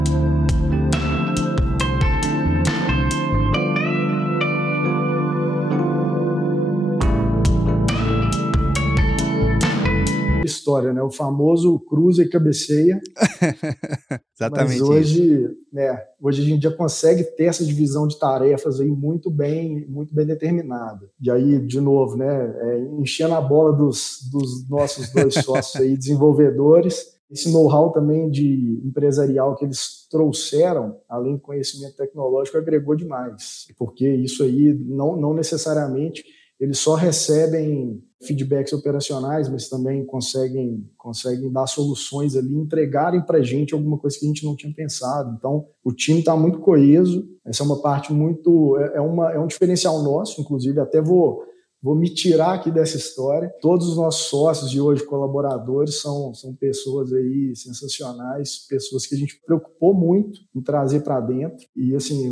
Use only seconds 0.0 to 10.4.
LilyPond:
<<
  \new Staff \with { instrumentName = "Clean electric guitar" } { \time 4/4 \key a \minor \tempo 4 = 69 r4 e''4 c''16 a'8. a'16 c''8. | d''16 e''8. d''2~ d''8 r8 | r4 e''4 cis''16 a'8. a'16 b'8. | }
  \new Staff \with { instrumentName = "Analog synth pad" } { \time 4/4 \key a \minor <f d' e' c''>1 | <g d' f' b'>1 | <g cis' e' a'>1 | }
  \new Staff \with { instrumentName = "Tine electric piano" } { \clef bass \time 4/4 \key a \minor <d f a c' e'>8 r16 <d f a c' g'>4~ <d f a c' g'>16 r8 <d f a c' d' e'>4 r8 | <d f g b f'>4 r8 <d f g b f'>8. r16 <d f g b e' f'>4 r8 | <cis e g a e'>8 r16 <cis e g a e'>4~ <cis e g a e'>16 r8 <cis e g a e'>4 r8 | }
  \new Staff \with { instrumentName = "Fretless electric bass" } { \clef bass \time 4/4 \key a \minor d,4. r16 c,8. r16 e,16 r16 c,16 r16 gis,,16 | r1 | a,,4. r16 cis,8. r16 a,,16 r16 f,,16 r16 cis,16 | }
  \new DrumStaff \with { instrumentName = "Drums" } \drummode { \time 4/4 hh8 <hh bd>8 <hh sn>8 hh16 bd16 hh16 bd16 hh8 <hh sn>8 hh8 | r4 r4 r4 r4 | <hh bd>8 <hh bd>8 <hh sn>8 hh16 bd16 hh16 bd16 hh8 <hh sn>8 hh8 | }
>>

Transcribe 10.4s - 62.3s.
história, né? O famoso cruza e cabeceia. exatamente. Mas hoje, né, hoje a gente já consegue ter essa divisão de tarefas aí muito bem, muito bem determinada. E aí, de novo, né, é, enchendo a bola dos, dos nossos dois sócios aí, desenvolvedores esse know-how também de empresarial que eles trouxeram, além do conhecimento tecnológico, agregou demais, porque isso aí não, não necessariamente eles só recebem feedbacks operacionais, mas também conseguem, conseguem dar soluções ali, entregarem para a gente alguma coisa que a gente não tinha pensado. Então, o time está muito coeso, essa é uma parte muito, é, é, uma, é um diferencial nosso, inclusive, até vou vou me tirar aqui dessa história. Todos os nossos sócios de hoje, colaboradores, são, são pessoas aí sensacionais, pessoas que a gente preocupou muito em trazer para dentro. E assim,